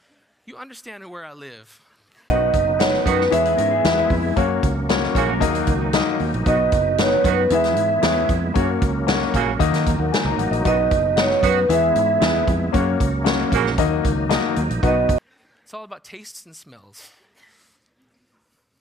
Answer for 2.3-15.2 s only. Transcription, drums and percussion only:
2.53 kick medium
2.53 closed hi-hat medium
2.80 snare loud
2.80 closed hi-hat medium
2.94 snare soft
3.06 kick medium
3.06 closed hi-hat medium
3.21 snare soft
3.32 closed hi-hat medium
3.45 closed hi-hat medium
3.58 closed hi-hat medium
3.85 snare medium
3.85 closed hi-hat medium
4.10 kick medium
4.10 open hi-hat soft
4.36 kick medium
4.36 closed hi-hat medium
4.63 kick medium
4.63 closed hi-hat medium
4.89 snare loud
4.89 closed hi-hat medium
5.03 snare soft
5.15 kick medium
5.15 closed hi-hat medium
5.41 kick medium
5.41 closed hi-hat medium
5.55 closed hi-hat medium
5.67 kick medium
5.67 closed hi-hat medium
5.93 snare medium
5.93 closed hi-hat medium
6.19 open hi-hat soft
6.34 closed hi-hat soft
6.46 kick medium
6.46 closed hi-hat medium
6.72 kick medium
6.72 closed hi-hat medium
6.98 snare loud
6.98 closed hi-hat medium
7.24 kick medium
7.24 closed hi-hat medium
7.50 closed hi-hat medium
7.64 snare soft
7.64 closed hi-hat medium
7.76 closed hi-hat medium
8.03 snare loud
8.03 closed hi-hat medium
8.29 kick medium
8.29 closed hi-hat medium
8.55 kick medium
8.55 closed hi-hat medium
8.82 kick medium
8.82 closed hi-hat medium
9.08 snare loud
9.08 closed hi-hat medium
9.22 snare soft
9.34 kick medium
9.34 closed hi-hat medium
9.60 kick medium
9.60 closed hi-hat loud
9.74 snare soft
9.74 closed hi-hat medium
9.86 kick medium
9.86 closed hi-hat medium
10.14 snare medium
10.14 closed hi-hat medium
10.39 closed hi-hat medium
10.53 closed hi-hat soft
10.65 kick medium
10.65 closed hi-hat medium
10.91 kick medium
10.91 closed hi-hat medium
11.17 snare loud
11.17 closed hi-hat medium
11.31 snare soft
11.43 kick medium
11.43 closed hi-hat medium
11.70 closed hi-hat medium
11.96 closed hi-hat medium
12.22 snare loud
12.22 closed hi-hat medium
12.48 kick medium
12.48 closed hi-hat medium
12.74 kick medium
12.74 closed hi-hat medium
13.00 kick medium
13.00 closed hi-hat medium
13.26 snare loud
13.26 closed hi-hat medium
13.52 kick medium
13.52 closed hi-hat medium
13.66 snare soft
13.78 kick medium
13.78 closed hi-hat medium
14.05 kick medium
14.05 closed hi-hat medium
14.30 snare medium
14.30 closed hi-hat medium
14.56 closed hi-hat medium
14.70 closed hi-hat soft
14.83 kick medium
14.83 closed hi-hat medium
15.09 kick medium
15.09 closed hi-hat medium

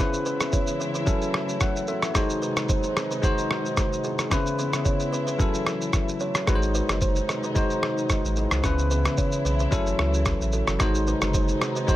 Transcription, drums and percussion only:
0.14 shaker medium
0.26 shaker medium
0.40 cross-stick medium
0.40 shaker medium
0.52 kick medium
0.52 shaker medium
0.67 shaker medium
0.80 shaker medium
0.95 shaker medium
1.07 kick loud
1.07 shaker medium
1.22 shaker soft
1.34 cross-stick medium
1.49 shaker soft
1.60 kick medium
1.60 cross-stick medium
1.60 shaker medium
1.76 shaker medium
1.87 shaker soft
2.02 cross-stick medium
2.02 shaker soft
2.15 kick loud
2.15 cross-stick medium
2.15 shaker medium
2.30 shaker medium
2.42 shaker medium
2.57 cross-stick loud
2.57 shaker medium
2.69 kick medium
2.69 shaker medium
2.83 shaker medium
2.97 cross-stick loud
2.97 shaker medium
3.11 shaker soft
3.23 kick loud
3.23 shaker medium
3.38 shaker medium
3.51 cross-stick medium
3.65 shaker soft
3.77 kick loud
3.77 cross-stick medium
3.77 shaker medium
3.93 shaker medium
4.04 shaker soft
4.19 cross-stick medium
4.19 shaker medium
4.31 kick loud
4.31 cross-stick medium
4.31 shaker medium
4.46 shaker medium
4.59 shaker medium
4.73 cross-stick loud
4.73 shaker medium
4.85 kick medium
4.85 shaker medium
5.00 shaker medium
5.13 shaker medium
5.27 shaker soft
5.39 kick loud
5.39 shaker medium
5.54 shaker medium
5.67 cross-stick medium
5.67 shaker soft
5.81 shaker soft
5.93 kick medium
5.93 cross-stick medium
5.93 shaker medium
6.09 shaker medium
6.20 shaker soft
6.35 cross-stick medium
6.35 shaker soft
6.47 kick loud
6.47 cross-stick medium
6.47 shaker medium
6.62 shaker soft
6.74 shaker medium
6.89 cross-stick loud
6.89 shaker medium
7.01 kick medium
7.01 shaker medium
7.16 shaker medium
7.29 cross-stick medium
7.29 shaker medium
7.43 shaker soft
7.55 kick loud
7.55 shaker medium
7.70 shaker soft
7.83 cross-stick medium
7.98 shaker soft
8.09 kick medium
8.09 cross-stick medium
8.09 shaker medium
8.25 shaker medium
8.36 shaker soft
8.51 cross-stick medium
8.51 shaker soft
8.64 kick loud
8.64 cross-stick medium
8.64 shaker medium
8.78 shaker medium
8.91 shaker medium
9.05 cross-stick loud
9.05 shaker medium
9.17 kick medium
9.17 shaker medium
9.32 shaker medium
9.45 shaker medium
9.59 shaker soft
9.72 kick loud
9.72 shaker medium
9.87 shaker medium
9.99 cross-stick medium
10.14 shaker soft
10.25 kick medium
10.25 cross-stick medium
10.25 shaker medium
10.41 shaker medium
10.52 shaker soft
10.67 cross-stick medium
10.67 shaker medium
10.80 kick loud
10.80 cross-stick medium
10.80 shaker medium
10.95 shaker medium
11.07 shaker medium
11.22 cross-stick loud
11.22 shaker medium
11.34 kick medium
11.34 shaker medium
11.48 shaker medium
11.62 cross-stick medium
11.62 shaker medium
11.76 shaker soft
11.88 kick loud
11.88 shaker medium

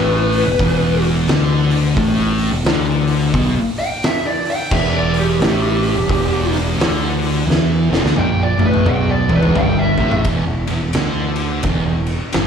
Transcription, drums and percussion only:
0.32 open hi-hat medium
0.59 kick loud
0.59 open hi-hat medium
1.02 open hi-hat medium
1.27 snare loud
1.27 open hi-hat medium
1.71 open hi-hat medium
1.97 kick loud
1.97 open hi-hat medium
2.38 open hi-hat medium
2.65 snare loud
2.65 open hi-hat medium
3.08 open hi-hat medium
3.34 kick loud
3.34 open hi-hat medium
3.76 open hi-hat medium
4.02 snare loud
4.02 open hi-hat medium
4.45 open hi-hat medium
4.71 kick loud
4.71 crash loud
5.14 open hi-hat medium
5.40 snare loud
5.40 open hi-hat medium
5.83 open hi-hat medium
6.09 kick loud
6.09 open hi-hat medium
6.53 snare soft
6.53 open hi-hat medium
6.80 snare loud
6.80 open hi-hat medium
7.22 open hi-hat medium
7.50 snare medium
7.93 snare medium
8.06 snare medium
8.16 high tom medium
8.59 high tom medium
8.74 mid tom medium
8.86 mid tom medium
9.29 mid tom medium
9.43 mid tom medium
9.55 mid tom loud
9.98 floor tom loud
10.11 floor tom loud
10.25 kick loud
10.25 ride loud
10.67 ride medium
10.93 snare loud
10.93 ride medium
11.36 ride medium
11.63 kick loud
11.63 ride medium
12.06 ride medium
12.32 snare loud
12.32 ride medium

